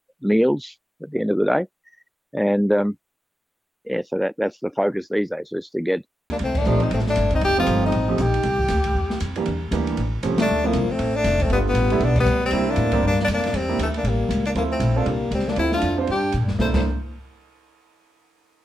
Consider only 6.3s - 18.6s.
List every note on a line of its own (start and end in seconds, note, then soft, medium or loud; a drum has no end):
6.32 6.36 A#3 medium
6.32 6.37 D4 medium
6.39 6.65 C2 medium
6.39 ride medium
6.43 6.58 A3 medium
6.43 6.60 C4 loud
6.55 6.84 A3 medium
6.55 6.85 D4 medium
6.55 kick medium
6.55 crash medium
6.65 6.90 A#1 medium
6.65 6.80 F3 medium
6.65 6.80 A3 medium
6.65 6.80 C4 medium
6.65 6.80 D#4 medium
6.65 6.80 G4 medium
6.65 hi-hat pedal medium
6.80 6.92 C4 medium
6.80 6.92 D#4 medium
6.80 ride soft
6.91 7.16 A1 medium
6.91 7.00 A3 medium
6.91 7.00 C4 medium
6.91 ride medium
6.99 snare soft
7.07 7.31 A3 medium
7.07 7.32 D4 loud
7.07 snare soft
7.16 7.41 G1 medium
7.16 hi-hat pedal soft
7.16 ride medium
7.30 7.42 C4 medium
7.30 kick medium
7.30 ride medium
7.35 7.43 D#4 medium
7.41 7.66 F1 medium
7.41 7.57 D#4 medium
7.41 7.57 G4 loud
7.41 ride medium
7.57 7.91 F3 medium
7.57 7.91 A3 medium
7.57 7.92 C4 medium
7.57 7.82 C4 medium
7.57 7.91 D#4 medium
7.57 7.82 F4 medium
7.57 7.92 G4 medium
7.66 7.92 G1 medium
7.66 hi-hat pedal medium
7.66 ride medium
7.86 8.22 C4 medium
7.86 8.23 D#4 medium
7.92 8.18 A1 medium
7.92 ride medium
8.08 8.17 F3 medium
8.08 8.17 A3 medium
8.08 8.18 C4 medium
8.08 8.18 D#4 medium
8.08 8.18 G4 medium
8.18 8.43 A#1 medium
8.18 8.45 D#4 medium
8.18 9.22 G4 medium
8.18 hi-hat pedal medium
8.18 ride medium
8.34 ride medium
8.43 8.69 C2 medium
8.43 ride medium
8.59 kick medium
8.68 8.94 D2 medium
8.68 snare soft
8.68 hi-hat pedal medium
8.68 ride medium
8.84 kick medium
8.84 ride medium
8.95 9.20 E2 medium
9.10 snare soft
9.20 9.45 F2 medium
9.20 hi-hat pedal medium
9.20 ride medium
9.36 9.45 E3 medium
9.36 9.45 G3 medium
9.36 9.46 A#3 medium
9.36 9.46 D4 medium
9.36 9.46 G4 medium
9.36 ride medium
9.46 9.71 E2 medium
9.46 ride medium
9.71 9.96 D2 medium
9.71 9.97 E3 medium
9.71 9.98 G3 medium
9.71 9.98 A#3 medium
9.71 9.98 D4 medium
9.71 9.98 G4 medium
9.71 hi-hat pedal medium
9.71 ride medium
9.87 ride soft
9.97 10.22 A1 medium
9.97 ride medium
10.23 10.48 C2 medium
10.23 10.36 F3 medium
10.23 10.36 A3 medium
10.23 10.36 C4 medium
10.23 10.37 C#4 medium
10.23 10.37 G4 medium
10.23 hi-hat pedal medium
10.23 ride medium
10.38 10.68 A3 loud
10.38 10.67 D4 loud
10.38 snare medium
10.38 ride medium
10.49 10.73 D2 medium
10.63 10.73 F3 medium
10.63 10.93 F3 medium
10.63 10.73 A3 medium
10.63 10.92 A#3 medium
10.63 10.73 C4 medium
10.63 10.73 D4 medium
10.63 10.73 E4 medium
10.73 10.87 C2 medium
10.73 hi-hat pedal medium
10.73 ride medium
10.89 11.16 A3 medium
10.89 11.18 C4 medium
10.89 muted upright bass stroke soft
10.99 11.24 A1 medium
10.99 ride medium
11.16 11.42 A3 medium
11.16 11.44 D4 loud
11.24 11.48 F1 medium
11.24 snare soft
11.24 hi-hat pedal medium
11.24 ride medium
11.39 11.51 A3 medium
11.39 11.51 C4 medium
11.39 kick medium
11.39 ride medium
11.49 11.73 G1 medium
11.49 11.88 G3 medium
11.49 11.88 A3 medium
11.49 11.88 B3 medium
11.49 11.88 D4 medium
11.49 11.88 F4 medium
11.49 ride medium
11.53 11.59 G3 medium
11.53 11.59 B3 loud
11.68 12.06 G3 medium
11.68 12.06 B3 loud
11.74 11.99 A1 loud
11.74 hi-hat pedal medium
11.74 ride medium
11.90 12.00 G3 medium
11.90 12.00 A3 medium
11.90 12.00 B3 medium
11.90 12.00 D4 medium
11.90 12.00 E4 medium
11.90 ride medium
12.00 12.25 B1 medium
12.00 ride medium
12.04 12.18 B3 medium
12.04 12.17 D4 medium
12.16 12.41 G3 medium
12.16 kick medium
12.16 crash medium
12.20 12.42 B3 loud
12.26 12.51 D2 medium
12.26 hi-hat pedal medium
12.45 12.71 G3 medium
12.45 12.72 C4 loud
12.51 12.76 C2 medium
12.51 12.89 G3 medium
12.51 12.89 A#3 medium
12.51 12.89 C4 medium
12.51 12.90 D4 medium
12.51 12.90 E4 medium
12.51 ride medium
12.69 13.04 A#3 medium
12.69 13.05 D4 medium
12.76 13.02 A2 loud
12.76 hi-hat pedal medium
12.76 ride medium
12.92 13.02 G3 medium
12.92 13.02 A#3 medium
12.92 13.02 C4 medium
12.92 13.02 D4 medium
12.92 13.02 G4 loud
12.92 kick medium
12.92 ride medium
13.03 13.27 G2 medium
13.03 13.18 A#3 medium
13.03 13.19 D4 loud
13.11 snare soft
13.20 13.25 A#3 medium
13.20 snare soft
13.24 13.53 F2 loud
13.24 13.27 D4 medium
13.24 hi-hat pedal medium
13.24 ride medium
13.33 13.58 A#3 medium
13.33 13.58 D4 medium
13.37 snare soft
13.44 snare soft
13.44 ride medium
13.53 13.78 E2 medium
13.53 13.81 G3 medium
13.53 13.81 C4 loud
13.53 ride medium
13.68 13.78 G3 medium
13.68 13.78 A#3 medium
13.68 13.78 D4 medium
13.68 13.78 E4 medium
13.68 13.78 G4 medium
13.79 14.03 D2 medium
13.79 hi-hat pedal medium
13.79 ride medium
13.83 13.89 E3 medium
13.83 13.89 A3 medium
13.94 14.08 A#3 medium
13.94 14.10 D4 medium
13.94 ride soft
14.03 14.28 A1 medium
14.03 14.46 G3 medium
14.03 ride medium
14.08 14.46 A#3 medium
14.29 14.54 C#2 medium
14.29 hi-hat pedal medium
14.29 ride medium
14.45 14.51 A#3 medium
14.45 14.51 D4 medium
14.45 ride soft
14.54 14.79 D2 medium
14.54 14.63 F3 medium
14.54 14.64 A#3 medium
14.54 14.93 C4 medium
14.54 14.93 E4 medium
14.54 14.93 F4 soft
14.54 14.94 A4 medium
14.54 ride medium
14.70 14.99 A3 medium
14.70 14.99 C4 medium
14.80 15.05 A#1 medium
14.80 hi-hat pedal medium
14.80 ride medium
14.96 15.08 A#3 medium
14.96 15.05 C4 medium
14.96 15.05 D4 medium
14.96 15.09 D4 medium
14.96 15.06 F4 medium
14.96 15.06 A4 medium
15.06 15.30 C2 medium
15.06 15.31 G3 medium
15.06 15.33 A#3 medium
15.06 ride medium
15.31 15.56 C#2 medium
15.31 15.50 G3 medium
15.31 15.51 C4 medium
15.31 hi-hat pedal soft
15.31 ride medium
15.40 snare soft
15.48 15.58 A#3 medium
15.48 15.58 D4 medium
15.48 snare soft
15.56 15.82 D2 medium
15.56 15.95 C4 medium
15.56 15.73 C4 medium
15.56 15.95 E4 medium
15.56 15.72 E4 loud
15.56 15.95 F4 medium
15.56 15.96 A4 medium
15.56 ride medium
15.72 15.97 D4 medium
15.72 15.97 F4 medium
15.72 snare medium
15.81 16.07 F2 medium
15.81 hi-hat pedal medium
15.81 ride medium
15.98 16.07 C4 medium
15.98 16.07 D4 medium
15.98 16.07 F4 medium
15.98 16.08 C5 medium
16.07 16.33 G2 medium
16.07 16.33 D4 medium
16.07 16.33 G4 medium
16.07 ride soft
16.32 16.42 A#2 medium
16.32 hi-hat pedal medium
16.32 ride medium
16.42 16.50 G2 soft
16.48 16.58 F2 medium
16.48 snare soft
16.59 16.67 C2 medium
16.59 16.68 A3 medium
16.59 16.68 A#3 medium
16.59 16.69 D4 medium
16.59 16.69 E4 medium
16.59 16.69 A4 medium
16.59 16.69 C5 medium
16.59 kick medium
16.59 snare medium
16.73 16.84 C2 medium
16.73 16.83 A3 medium
16.73 16.83 A#3 medium
16.73 16.83 D4 medium
16.73 16.83 E4 medium
16.73 16.84 A4 medium
16.73 16.85 C5 medium
16.73 kick medium
16.73 snare medium
16.73 crash medium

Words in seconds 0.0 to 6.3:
meals at the end of the day. And um, yeah, so that that's the focus these days is to get